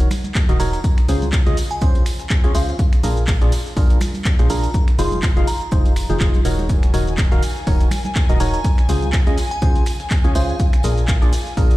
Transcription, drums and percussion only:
0.00 closed hi-hat, shaker
0.11 finger snap, open hi-hat, tambourine, high conga, shaker
0.24 closed hi-hat, tambourine, high conga, shaker
0.35 kick, snare, clap, closed hi-hat, tambourine, shaker
0.49 closed hi-hat, tambourine, shaker
0.60 snare, open hi-hat, tambourine, shaker
0.73 closed hi-hat, tambourine, shaker
0.84 kick, closed hi-hat, tambourine, shaker
0.98 finger snap, closed hi-hat, tambourine, shaker
1.09 open hi-hat, tambourine, shaker
1.22 closed hi-hat, tambourine, high conga, shaker
1.32 finger snap, kick, snare, clap, closed hi-hat, tambourine, shaker
1.46 closed hi-hat, tambourine, shaker
1.57 open hi-hat, tambourine, shaker
1.71 closed hi-hat, tambourine, shaker
1.82 kick, closed hi-hat, tambourine, shaker
1.95 closed hi-hat, tambourine, shaker
2.06 finger snap, open hi-hat, tambourine, shaker
2.19 snare, closed hi-hat, tambourine, shaker
2.30 kick, snare, clap, closed hi-hat, tambourine, shaker
2.44 closed hi-hat, tambourine, shaker
2.54 open hi-hat, tambourine, shaker
2.68 tambourine, shaker
2.79 kick, closed hi-hat, tambourine, shaker
2.92 finger snap, closed hi-hat, tambourine, shaker
3.03 open hi-hat, tambourine, shaker
3.17 closed hi-hat, tambourine, shaker
3.27 kick, snare, clap, closed hi-hat, tambourine, shaker
3.41 closed hi-hat, tambourine, shaker
3.52 open hi-hat, tambourine, shaker
3.66 snare, tambourine, shaker
3.76 kick, closed hi-hat, open hi-hat, tambourine, shaker
3.89 closed hi-hat, tambourine, shaker
4.01 finger snap, open hi-hat, tambourine, high conga, shaker
4.14 closed hi-hat, tambourine, high conga, shaker
4.25 kick, snare, clap, closed hi-hat, shaker
4.39 closed hi-hat, tambourine, shaker
4.49 snare, open hi-hat, tambourine, shaker
4.63 closed hi-hat, tambourine, shaker
4.74 kick, closed hi-hat, tambourine, shaker
4.87 finger snap, closed hi-hat, tambourine, shaker
4.99 open hi-hat, tambourine, shaker
5.12 closed hi-hat, tambourine, high conga, shaker
5.23 finger snap, kick, snare, clap, closed hi-hat, tambourine, shaker
5.37 closed hi-hat, tambourine, shaker
5.47 open hi-hat, tambourine, shaker
5.61 closed hi-hat, tambourine, shaker
5.72 kick, closed hi-hat, tambourine, shaker
5.85 closed hi-hat, tambourine, shaker
5.96 finger snap, open hi-hat, tambourine, shaker
6.09 snare, closed hi-hat, tambourine, shaker
6.20 kick, snare, clap, closed hi-hat, tambourine, shaker
6.34 closed hi-hat, tambourine, high conga, shaker
6.45 open hi-hat, tambourine, shaker
6.59 tambourine, high conga, shaker
6.69 kick, closed hi-hat, tambourine, shaker
6.82 finger snap, closed hi-hat, tambourine, shaker
6.94 open hi-hat, tambourine, shaker
7.07 closed hi-hat, tambourine, shaker
7.18 kick, snare, clap, closed hi-hat, tambourine, shaker
7.32 closed hi-hat, tambourine, shaker
7.43 open hi-hat, tambourine, shaker
7.56 snare, tambourine, shaker
7.67 kick, closed hi-hat, open hi-hat, tambourine, shaker
7.80 closed hi-hat, tambourine, shaker
7.91 finger snap, open hi-hat, tambourine, high conga, shaker
8.05 closed hi-hat, tambourine, high conga, shaker
8.15 kick, snare, clap, closed hi-hat, tambourine, shaker
8.29 closed hi-hat, tambourine, shaker
8.40 snare, open hi-hat, tambourine, shaker
8.54 closed hi-hat, tambourine, shaker
8.64 kick, closed hi-hat, tambourine, shaker
8.78 finger snap, closed hi-hat, tambourine, shaker
8.89 open hi-hat, tambourine, shaker
9.02 closed hi-hat, tambourine, high conga, shaker
9.13 finger snap, kick, snare, clap, closed hi-hat, tambourine, shaker
9.26 closed hi-hat, tambourine, shaker
9.38 open hi-hat, tambourine, shaker
9.51 closed hi-hat, tambourine, shaker
9.62 kick, closed hi-hat, tambourine, shaker
9.75 closed hi-hat, tambourine, shaker
9.86 finger snap, open hi-hat, tambourine, shaker
10.00 snare, closed hi-hat, tambourine, shaker
10.10 kick, snare, clap, closed hi-hat, tambourine, shaker
10.24 closed hi-hat, tambourine, shaker
10.35 open hi-hat, tambourine, shaker
10.48 tambourine, shaker
10.59 kick, closed hi-hat, tambourine, shaker
10.73 finger snap, closed hi-hat, shaker
10.83 open hi-hat, tambourine, shaker
10.98 closed hi-hat, tambourine, shaker
11.08 kick, snare, clap, closed hi-hat, tambourine, shaker
11.22 closed hi-hat, tambourine, shaker
11.32 open hi-hat, tambourine, shaker
11.46 snare, tambourine, shaker
11.57 kick, closed hi-hat, open hi-hat, tambourine, shaker
11.70 closed hi-hat, tambourine, shaker

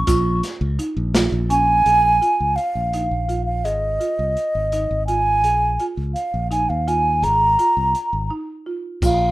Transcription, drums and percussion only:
0.07 kick, closed hi-hat, shaker
0.43 snare, closed hi-hat
0.79 closed hi-hat
1.15 snare, closed hi-hat, shaker
1.50 closed hi-hat, shaker
1.86 closed hi-hat
2.22 closed hi-hat
2.58 closed hi-hat
2.93 closed hi-hat
3.29 closed hi-hat
3.65 closed hi-hat
4.01 closed hi-hat
4.37 closed hi-hat
4.72 closed hi-hat
5.08 closed hi-hat
5.44 closed hi-hat
5.79 closed hi-hat
6.16 closed hi-hat
6.51 closed hi-hat
6.88 closed hi-hat
7.23 closed hi-hat
7.59 closed hi-hat
7.95 closed hi-hat
9.02 kick, crash, shaker

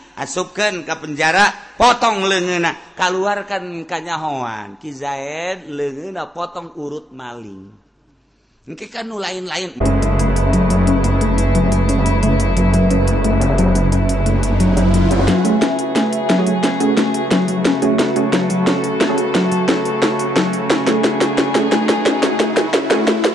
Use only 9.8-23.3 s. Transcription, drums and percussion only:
9.85 closed hi-hat
10.02 closed hi-hat
10.19 closed hi-hat
10.36 closed hi-hat
10.53 closed hi-hat, open hi-hat
10.70 closed hi-hat
10.87 closed hi-hat
11.04 snare, closed hi-hat
11.20 closed hi-hat
11.38 closed hi-hat
11.55 closed hi-hat
11.64 snare
11.71 closed hi-hat
11.88 closed hi-hat
11.98 snare
12.06 closed hi-hat
12.23 closed hi-hat
12.32 closed hi-hat
12.40 closed hi-hat
12.48 closed hi-hat
12.57 closed hi-hat
12.73 closed hi-hat
12.91 closed hi-hat
13.07 closed hi-hat
13.24 closed hi-hat, open hi-hat
13.41 snare, closed hi-hat
13.50 snare, closed hi-hat
13.58 snare, closed hi-hat
13.66 snare, closed hi-hat
13.75 snare, closed hi-hat
13.84 closed hi-hat
13.92 closed hi-hat
14.09 closed hi-hat
14.26 closed hi-hat
14.34 snare
14.43 closed hi-hat
14.60 closed hi-hat
14.68 snare
14.77 snare, closed hi-hat
14.94 closed hi-hat
15.10 snare, closed hi-hat
15.19 snare, closed hi-hat
15.28 snare, closed hi-hat
15.45 closed hi-hat
15.62 snare, closed hi-hat
15.79 closed hi-hat
15.96 snare, closed hi-hat
16.13 closed hi-hat
16.30 snare, closed hi-hat
16.47 closed hi-hat
16.63 snare, closed hi-hat
16.80 closed hi-hat
16.97 snare, closed hi-hat
17.14 closed hi-hat
17.31 snare, closed hi-hat
17.48 closed hi-hat
17.65 snare, closed hi-hat
17.82 closed hi-hat
17.99 snare, closed hi-hat
18.16 closed hi-hat
18.33 snare, closed hi-hat
18.50 closed hi-hat
18.67 snare, closed hi-hat
18.84 closed hi-hat
19.01 snare, closed hi-hat
19.18 closed hi-hat
19.35 snare, closed hi-hat
19.52 closed hi-hat
19.69 snare, closed hi-hat
19.85 closed hi-hat
20.02 snare, closed hi-hat
20.19 closed hi-hat
20.36 snare, closed hi-hat
20.53 closed hi-hat
20.70 snare, closed hi-hat
20.87 snare, closed hi-hat
21.04 snare, closed hi-hat
21.21 snare, closed hi-hat
21.38 snare, closed hi-hat
21.55 snare, closed hi-hat
21.72 snare, closed hi-hat
21.89 snare, closed hi-hat
22.06 snare, closed hi-hat
22.23 snare, closed hi-hat
22.40 snare, closed hi-hat
22.57 snare, closed hi-hat
22.74 snare, closed hi-hat
22.91 snare, closed hi-hat
23.08 snare, closed hi-hat
23.24 snare, closed hi-hat

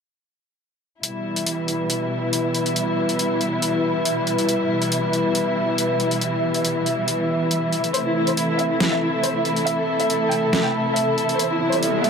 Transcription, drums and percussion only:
1.03 closed hi-hat
1.36 closed hi-hat
1.46 closed hi-hat
1.68 closed hi-hat
1.90 closed hi-hat
2.33 closed hi-hat
2.54 closed hi-hat
2.66 closed hi-hat
2.76 closed hi-hat
3.09 closed hi-hat
3.19 closed hi-hat
3.41 closed hi-hat
3.62 closed hi-hat
4.05 closed hi-hat
4.27 closed hi-hat
4.38 closed hi-hat
4.49 closed hi-hat
4.82 closed hi-hat
4.92 closed hi-hat
5.13 closed hi-hat
5.35 closed hi-hat
5.78 closed hi-hat
6.00 closed hi-hat
6.11 closed hi-hat
6.21 closed hi-hat
6.54 closed hi-hat
6.65 closed hi-hat
6.86 closed hi-hat
7.08 closed hi-hat
7.51 closed hi-hat
7.73 closed hi-hat
7.84 closed hi-hat
7.94 closed hi-hat
8.27 closed hi-hat
8.37 closed hi-hat
8.59 closed hi-hat
8.80 snare, closed hi-hat
9.24 closed hi-hat
9.45 closed hi-hat
9.56 closed hi-hat
9.67 closed hi-hat
10.00 closed hi-hat
10.10 closed hi-hat
10.31 closed hi-hat
10.53 snare, closed hi-hat
10.96 closed hi-hat
11.18 closed hi-hat
11.29 closed hi-hat
11.39 closed hi-hat
11.72 closed hi-hat
11.83 closed hi-hat
12.04 closed hi-hat

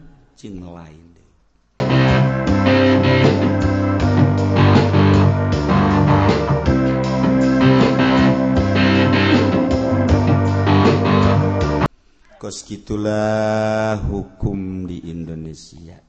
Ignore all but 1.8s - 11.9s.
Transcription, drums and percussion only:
2.08 kick, open hi-hat, shaker
2.27 shaker
2.47 kick, open hi-hat, shaker
2.86 open hi-hat
3.04 shaker
3.22 snare, open hi-hat, shaker
3.60 kick, open hi-hat, shaker
3.99 kick, open hi-hat, shaker
4.37 open hi-hat, shaker
4.75 snare, open hi-hat, shaker
5.13 kick, open hi-hat, shaker
5.33 shaker
5.52 kick, open hi-hat, shaker
5.90 open hi-hat
6.09 shaker
6.29 snare, open hi-hat, shaker
6.66 kick, open hi-hat
6.85 snare, shaker
7.04 open hi-hat, shaker
7.41 open hi-hat, shaker
7.60 shaker
7.79 snare, open hi-hat, shaker
8.17 kick, open hi-hat, shaker
8.37 shaker
8.56 kick, open hi-hat, shaker
8.95 open hi-hat
9.13 shaker
9.32 snare, open hi-hat, shaker
9.70 kick, open hi-hat, shaker
9.89 shaker
10.08 kick, open hi-hat, shaker
10.45 open hi-hat, shaker
10.84 snare, open hi-hat, shaker
11.22 kick, open hi-hat, shaker
11.41 shaker
11.60 kick, open hi-hat, shaker

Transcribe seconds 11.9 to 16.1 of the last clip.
Kos gitulah hukum di Indonesia.